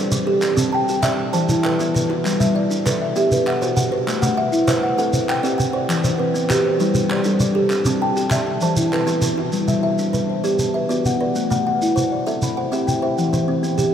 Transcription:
Already playing: kalimba G3 D4 G4 A4 C5 D5
0.12 kalimba D5, shekere
0.27 kalimba G4 A4
0.42 kalimba C4, clap, shekere
0.57 kalimba C4 A5, shekere
0.72 kalimba G5 A5
0.88 kalimba G4, shekere
1.03 kalimba D5 E5, clap, shekere
1.19 kalimba A5
1.33 kalimba E3 C5 A5, clap, shekere
1.49 kalimba E4, clap, shekere
1.64 kalimba A4 B4, clap
1.79 kalimba E3 B3 F#4, shekere
1.95 kalimba B4, shekere
2.10 kalimba E4 F#4, clap
2.25 kalimba G3, clap, shekere
2.40 kalimba G3 E5, clap, shekere
2.55 kalimba D5 E5
2.71 kalimba D4, shekere
2.86 kalimba A4 B4, clap, shekere
3.02 kalimba E5
3.16 kalimba B3 G4 E5, shekere
3.32 kalimba B4, shekere
3.47 kalimba E5 F#5, clap
3.62 kalimba B2 F#4 C5, shekere
3.77 kalimba F#5, shekere
3.92 kalimba B4 C5
4.07 kalimba A3, clap, shekere
4.22 kalimba A3 F#5, clap, shekere
4.37 kalimba E5 F#5
4.52 kalimba E4, shekere
4.67 kalimba B4 C5, clap, shekere
4.83 kalimba F#5
4.98 kalimba C4 A4 F#5, shekere
5.13 kalimba C5, shekere
5.29 kalimba F#5 G5, clap
5.43 kalimba C4 G4 D5, shekere
5.58 kalimba G5, shekere
5.73 kalimba C5 D5
5.89 kalimba E3, clap, shekere
6.04 kalimba E3 C5, clap, shekere
6.18 kalimba C4 B4
6.34 kalimba B3, shekere
6.49 kalimba F#4 G4, clap, shekere
6.65 kalimba C5
6.80 kalimba G3 E4 C5, shekere
6.94 kalimba G4, shekere
7.10 kalimba C5 D5, clap
7.24 kalimba G3 D4 A4, shekere
7.40 kalimba D5, shekere
7.55 kalimba G4 A4
7.70 kalimba C4, clap, shekere
7.85 kalimba C4 A5, clap, shekere
8.02 kalimba G5 A5
8.17 kalimba G4, clap, shekere
8.30 kalimba D5 E5, clap, shekere
8.47 kalimba A5
8.61 kalimba E3 C5 A5, shekere
8.77 kalimba E4, shekere
8.93 kalimba A4 B4, clap
9.07 kalimba E3 B3 F#4, clap, shekere
9.22 kalimba B4, clap, shekere
9.37 kalimba E4 F#4
9.52 kalimba G3, shekere
9.68 kalimba G3 E5, shekere
9.83 kalimba E5
9.98 kalimba D4, shekere
10.13 kalimba B4, shekere
10.30 kalimba C5
10.44 kalimba B3 G4 D5, shekere
10.59 kalimba A5, shekere
10.74 kalimba B4 E5
10.89 kalimba B3 F#4 D5, shekere
11.05 kalimba F#5, shekere
11.21 kalimba B4 D5
11.35 kalimba A3, shekere
11.50 kalimba A3 F#5, shekere
11.67 kalimba F#5
11.82 kalimba E4, shekere
11.96 kalimba C5, shekere
12.12 kalimba D5
12.27 kalimba C4 A4 E5, shekere
12.42 kalimba B5, shekere
12.57 kalimba C5 F#5
12.72 kalimba C4 G4 E5, shekere
12.87 kalimba G5, shekere
13.02 kalimba C5 E5
13.18 kalimba E3, shekere
13.33 kalimba E3 C5, shekere
13.48 kalimba C4
13.63 kalimba B3, shekere
13.78 kalimba G4, shekere

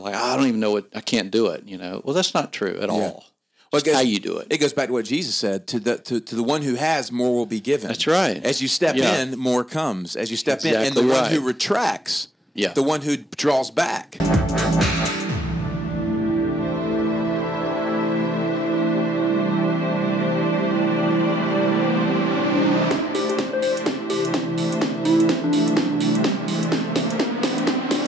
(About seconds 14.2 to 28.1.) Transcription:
Already playing: analog synth pad C3 E3 G3 G4, string section D4 A4
14.25 wobble bass A1, closed hi-hat, shaker
14.34 kick, closed hi-hat, shaker
14.49 wobble bass A1, closed hi-hat, shaker
14.58 open hi-hat, shaker
14.72 wobble bass A1, closed hi-hat, shaker
14.81 kick, clap, closed hi-hat, shaker
14.96 closed hi-hat, shaker
15.05 open hi-hat, shaker
15.20 closed hi-hat, shaker
15.29 analog synth pad C3 E3 A3 E4, string section A3, impact
15.55 string section D4
16.17 string section G4
16.54 string section E5
16.59 string section C5
19.10 analog synth pad G3, riser
20.03 string section D5
22.91 analog synth pad C3 E3 A3 E4, kick, snare, closed hi-hat, riser
23.15 soft synth lead G4, open hi-hat
23.29 soft synth lead G4, closed hi-hat
23.39 kick, snare, closed hi-hat
23.53 soft synth lead C5
23.59 soft synth lead C5, string section E5, open hi-hat
23.77 closed hi-hat
23.86 kick, snare, closed hi-hat
24.10 soft synth lead G4, open hi-hat
24.25 closed hi-hat
24.34 kick, snare, closed hi-hat
24.58 open hi-hat
24.72 closed hi-hat
24.81 kick, snare, closed hi-hat
25.05 soft synth lead E4, open hi-hat
25.20 closed hi-hat
25.29 kick, snare, closed hi-hat
25.44 soft synth lead D4
25.53 open hi-hat
25.68 closed hi-hat
25.77 kick, snare, closed hi-hat
26.00 open hi-hat
26.15 closed hi-hat
26.24 kick, snare, closed hi-hat
26.48 open hi-hat
26.63 closed hi-hat
26.72 analog synth pad D4, kick, snare, closed hi-hat
26.96 snare, open hi-hat
27.10 closed hi-hat
27.19 kick, snare, closed hi-hat
27.43 snare, open hi-hat
27.58 closed hi-hat
27.67 kick, snare, closed hi-hat
27.91 snare, open hi-hat

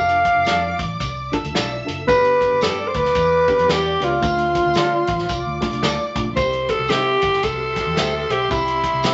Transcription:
Already playing: fingered electric bass F1, reed electric piano D4 F4, string section D5 D6, alto saxophone F5
0.00 reed electric piano A4
0.09 closed hi-hat
0.25 kick, closed hi-hat
0.36 fingered electric bass F1
0.45 fingered electric bass F2, clean electric guitar F4 A4 D5, snare, closed hi-hat, tambourine
0.79 fingered electric bass A1, kick, closed hi-hat
1.00 fingered electric bass C2, kick, closed hi-hat, tambourine
1.32 reed electric piano D4 F4 A4, string section E5 E6, kick, closed hi-hat
1.44 fingered electric bass D2, closed hi-hat
1.55 fingered electric bass B1, clean electric guitar F4 A4 D5, snare, closed hi-hat, tambourine
1.85 fingered electric bass F#1, reed electric piano D4 F4 A4, closed hi-hat
2.07 fingered electric bass G1, reed electric piano B3 D4 F#4, alto saxophone B4, string section D5 D6, kick, closed hi-hat, tambourine
2.15 reed electric piano G4
2.25 closed hi-hat
2.41 kick, closed hi-hat
2.52 fingered electric bass G1
2.61 fingered electric bass G2, clean electric guitar G4 B4 D5, alto saxophone A4, snare, closed hi-hat, tambourine
2.88 alto saxophone C5
2.94 fingered electric bass D2, alto saxophone B4, kick, closed hi-hat
3.05 snare
3.15 fingered electric bass E2, kick, closed hi-hat, tambourine
3.48 reed electric piano B3 D4 G4, kick, closed hi-hat
3.59 fingered electric bass F2, closed hi-hat
3.68 fingered electric bass E2, clean electric guitar G4 B4 D5, alto saxophone G4, snare, closed hi-hat, tambourine
4.00 fingered electric bass C#2, reed electric piano B3 D4 G4, clean electric guitar G4 B4 D5, closed hi-hat
4.05 alto saxophone F4
4.21 fingered electric bass D2, reed electric piano A3 D4 F4, string section C5 C6, kick, closed hi-hat, tambourine
4.38 closed hi-hat
4.55 kick, closed hi-hat
4.66 fingered electric bass D2
4.74 fingered electric bass D3, clean electric guitar F4 A4, snare, closed hi-hat, tambourine
4.78 clean electric guitar D5
5.07 fingered electric bass A1, kick, closed hi-hat
5.19 snare
5.29 fingered electric bass C2, string section D5 D6, kick, closed hi-hat, tambourine
5.46 fingered electric bass D2
5.61 reed electric piano A3 D4 F4, kick, snare, closed hi-hat
5.72 fingered electric bass C2, closed hi-hat
5.83 fingered electric bass D2, clean electric guitar F4 A4 D5, snare, closed hi-hat, tambourine
6.15 fingered electric bass B1, reed electric piano A3 D4 F4, kick, closed hi-hat
6.36 fingered electric bass C2, reed electric piano C4 E4 G4, string section G4 E5 C6, alto saxophone C5, kick, closed hi-hat, tambourine
6.53 closed hi-hat
6.68 alto saxophone A4, kick, closed hi-hat
6.79 fingered electric bass C2
6.88 fingered electric bass C3, reed electric piano C4 D#4 G4, clean electric guitar G4 C5 E5, alto saxophone G4, snare, closed hi-hat, tambourine
6.96 reed electric piano E4
7.22 fingered electric bass G1, kick, closed hi-hat
7.33 snare
7.43 fingered electric bass C2, alto saxophone A4, kick, closed hi-hat, tambourine
7.76 kick, snare, closed hi-hat
7.87 fingered electric bass E2
7.97 fingered electric bass D2, clean electric guitar G4 C5 E5, snare, closed hi-hat, tambourine
8.29 fingered electric bass B1, clean electric guitar G4 C5 E5, alto saxophone G4, closed hi-hat
8.50 fingered electric bass C2, reed electric piano C4 E4 G4, alto saxophone E4, kick, closed hi-hat, tambourine
8.68 closed hi-hat
8.84 kick, closed hi-hat
8.94 fingered electric bass C2
9.03 fingered electric bass C3, reed electric piano C4 E4 G4, clean electric guitar G4 C5 E5, snare, closed hi-hat, tambourine

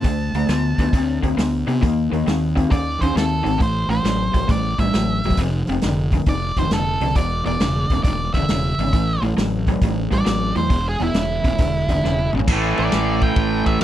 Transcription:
Already playing: lead electric guitar A5
0.04 fingered electric bass D2, overdriven electric guitar D3 A3, kick, open hi-hat
0.34 fingered electric bass D2, overdriven electric guitar D3 A3, open hi-hat
0.48 fingered electric bass D2, overdriven electric guitar D3 B3, snare, open hi-hat
0.78 fingered electric bass D2, overdriven electric guitar D3 B3, kick, open hi-hat
0.93 fingered electric bass D2, overdriven electric guitar D3 C4, kick, open hi-hat
1.23 fingered electric bass D2, overdriven electric guitar D3 C4, kick, open hi-hat
1.37 fingered electric bass D2, overdriven electric guitar D3 B3, snare, open hi-hat
1.67 fingered electric bass C3, overdriven electric guitar D3 B3, open hi-hat
1.81 fingered electric bass D#2, overdriven electric guitar D#3 A#3, kick, open hi-hat
2.11 fingered electric bass D#2, overdriven electric guitar D#3 A#3, open hi-hat
2.26 fingered electric bass D#2, overdriven electric guitar D#3 C4, snare, open hi-hat
2.55 overdriven electric guitar D#3 C4, kick, open hi-hat
2.71 fingered electric bass D#2, overdriven electric guitar D#3 C#4, lead electric guitar D5, kick, open hi-hat
3.01 fingered electric bass D#2, overdriven electric guitar D#3 C#4, lead electric guitar C5, kick, open hi-hat
3.16 fingered electric bass D#2, overdriven electric guitar D#3 C4, lead electric guitar A4, snare, open hi-hat
3.44 fingered electric bass G#1, overdriven electric guitar D#3 C4, open hi-hat
3.59 fingered electric bass A1, overdriven electric guitar A2 E3, lead electric guitar C5, kick, open hi-hat
3.88 fingered electric bass A1, overdriven electric guitar A2 E3, lead electric guitar C5, open hi-hat
4.04 fingered electric bass A1, overdriven electric guitar A2 F#3, snare, open hi-hat
4.33 fingered electric bass A1, overdriven electric guitar A2 F#3, kick, open hi-hat
4.48 fingered electric bass A1, overdriven electric guitar A2 G3, lead electric guitar D5, kick, open hi-hat
4.78 fingered electric bass A1, overdriven electric guitar A2 G3, lead electric guitar E5, kick, open hi-hat
4.93 fingered electric bass A1, overdriven electric guitar A2 F#3, snare, open hi-hat
5.24 fingered electric bass E1, overdriven electric guitar A2 F#3, open hi-hat
5.30 kick
5.37 fingered electric bass F1, overdriven electric guitar F2 C3, kick, open hi-hat
5.67 fingered electric bass F1, overdriven electric guitar F2 C3, open hi-hat
5.82 fingered electric bass F1, overdriven electric guitar F2 D3, snare, open hi-hat
6.11 overdriven electric guitar F2 D3, kick, open hi-hat
6.26 fingered electric bass F1, overdriven electric guitar F2 D#3, lead electric guitar D5, kick, open hi-hat
6.56 fingered electric bass F1, overdriven electric guitar F2 D#3, lead electric guitar C5, kick, open hi-hat
6.71 fingered electric bass F1, overdriven electric guitar F2 D3, lead electric guitar A4, snare, open hi-hat
7.00 fingered electric bass C2, overdriven electric guitar F2 D3, open hi-hat
7.15 fingered electric bass E1, overdriven electric guitar E2 B2, lead electric guitar D5, kick, open hi-hat
7.45 fingered electric bass E1, overdriven electric guitar E2 B2, lead electric guitar D5, open hi-hat
7.60 fingered electric bass E1, overdriven electric guitar E2 C#3, snare, open hi-hat
7.90 fingered electric bass E1, overdriven electric guitar E2 C#3, kick, open hi-hat
8.04 fingered electric bass E1, overdriven electric guitar E2 D3, lead electric guitar D5, kick, open hi-hat
8.34 fingered electric bass E1, overdriven electric guitar E2 D3, lead electric guitar E5, kick, open hi-hat
8.48 fingered electric bass E1, overdriven electric guitar E2 C#3, snare, open hi-hat
8.78 fingered electric bass G#1, overdriven electric guitar E2 C#3, open hi-hat
8.93 fingered electric bass A1, overdriven electric guitar A2 E3, kick, open hi-hat
9.21 fingered electric bass A1, overdriven electric guitar A2 E3, open hi-hat
9.37 fingered electric bass A1, overdriven electric guitar A2 F#3, snare, open hi-hat
9.67 overdriven electric guitar A2 F#3, kick, open hi-hat
9.81 fingered electric bass A1, overdriven electric guitar A2 G3, kick, open hi-hat
10.11 fingered electric bass A1, overdriven electric guitar A2 G3, lead electric guitar D5, kick, open hi-hat
10.25 fingered electric bass A1, overdriven electric guitar A2 F#3, snare, open hi-hat
10.55 fingered electric bass E2, overdriven electric guitar A2 F#3, lead electric guitar C5, open hi-hat
10.70 fingered electric bass E1, overdriven electric guitar E2 B2, kick, open hi-hat
10.88 lead electric guitar G#4
11.00 fingered electric bass E1, overdriven electric guitar E2 B2, lead electric guitar E4, open hi-hat
11.14 fingered electric bass E1, overdriven electric guitar E2 C#3, snare, open hi-hat
11.44 fingered electric bass E1, overdriven electric guitar E2 C#3, kick, open hi-hat
11.58 fingered electric bass E1, overdriven electric guitar E2 D3, kick, open hi-hat
11.88 fingered electric bass E1, overdriven electric guitar E2 D3, kick, open hi-hat
12.04 fingered electric bass E1, overdriven electric guitar E2 C#3, snare
12.18 high tom
12.33 fingered electric bass G#1, overdriven electric guitar E2 C#3, mid tom
12.39 floor tom
12.47 fingered electric bass A1, overdriven electric guitar A2 E3, kick, crash
12.52 overdriven electric guitar A3
12.78 fingered electric bass A1, lead electric guitar D5, ride
12.92 fingered electric bass A1, snare, ride
13.21 lead electric guitar G5, kick, ride
13.36 fingered electric bass A1, kick, ride
13.66 fingered electric bass A1, lead electric guitar E5, kick, ride

